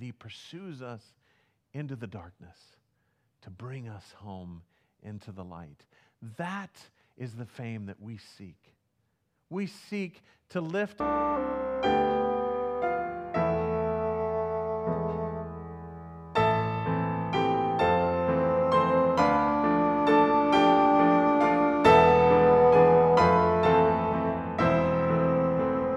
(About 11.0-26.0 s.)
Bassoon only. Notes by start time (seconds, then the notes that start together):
Already playing: D4
11.37 C4
11.85 B3
13.35 A3
17.80 C4
19.19 D4
21.87 B3
23.20 A3
24.61 C4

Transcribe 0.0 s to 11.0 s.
he pursues us into the darkness to bring us home into the light. That is the fame that we seek. We seek to lift